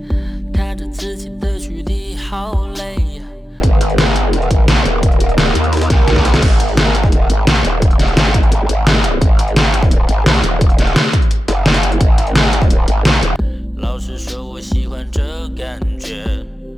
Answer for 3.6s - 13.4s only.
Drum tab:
CC |--------------------------------|--------------------------------|x-------------------------------|--------------------------------|
HH |x---x-x-x---x---x-x-x---x---x---|x-x-x-x-x---x-x-xxx-x---x---x-x-|x---x-x-x---x---x---x---x---x---|x-x-x-x-x---x-x-x---x---x---x---|
SD |----o---o-------o-------o-o-----|--------o-------ooo-o---o-o-o-o-|----o---o-----o---------o-o-----|----o---o---------------o-------|
BD |o-------------------o-----------|o-------------------o-----o-----|o-------------o-----------------|o-----------o-------------------|

CC |--------------------------------|--------------------------------|--------------------------------|
HH |x---x-x-x---x---x---x---x---x---|x-x-x-x-x---x-x-x---x---x-x-x-x-|x---x-x-x---x---x---x---x---x---|
SD |----o---o-----o---------o-o-----|----o---o-----------o---o-o-----|----o---o-----o---------o-o-----|
BD |o-------------o-----------------|o-----------o-------------------|o-------------o-----------------|